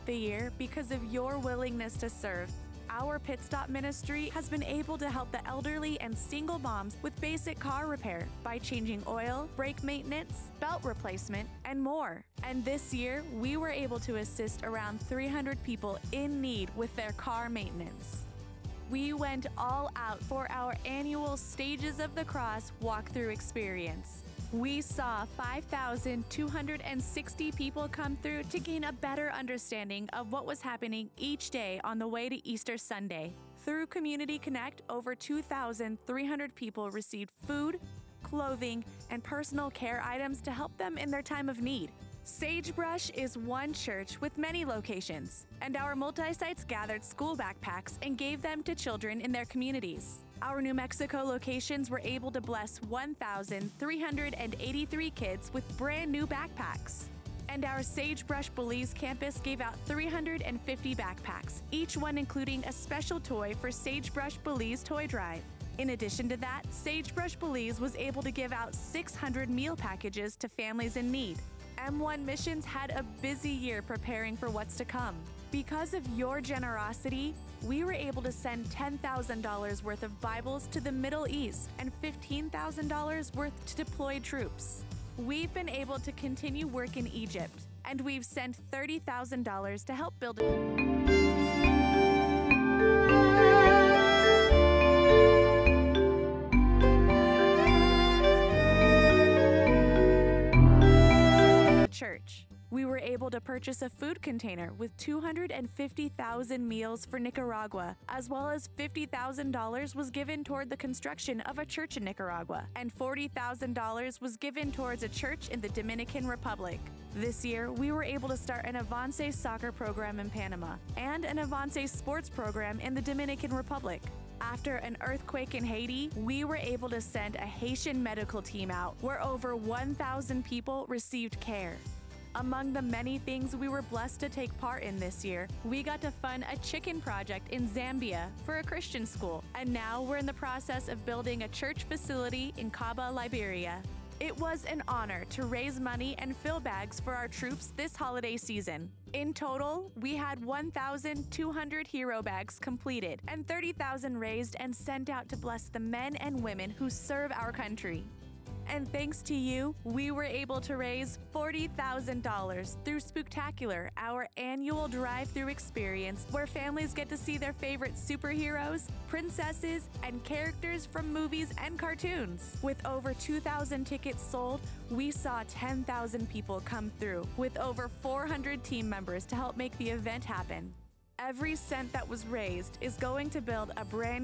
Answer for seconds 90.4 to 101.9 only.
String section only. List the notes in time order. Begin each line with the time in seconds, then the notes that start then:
Already playing: C3
90.50 G3 F4
92.51 F3 D4
96.53 F3 B3 G4
98.53 D#3 A4
100.52 E3 D4 G4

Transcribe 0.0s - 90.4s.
the year, because of your willingness to serve, our Pit Stop ministry has been able to help the elderly and single moms with basic car repair by changing oil, brake maintenance, belt replacement, and more. And this year, we were able to assist around 300 people in need with their car maintenance. We went all out for our annual Stages of the Cross walkthrough experience. We saw 5,260 people come through to gain a better understanding of what was happening each day on the way to Easter Sunday. Through Community Connect, over 2,300 people received food, clothing, and personal care items to help them in their time of need. Sagebrush is one church with many locations, and our multi sites gathered school backpacks and gave them to children in their communities. Our New Mexico locations were able to bless 1,383 kids with brand new backpacks. And our Sagebrush Belize campus gave out 350 backpacks, each one including a special toy for Sagebrush Belize Toy Drive. In addition to that, Sagebrush Belize was able to give out 600 meal packages to families in need. M1 Missions had a busy year preparing for what's to come. Because of your generosity, we were able to send $10,000 worth of Bibles to the Middle East and $15,000 worth to deployed troops. We've been able to continue work in Egypt, and we've sent $30,000 to help build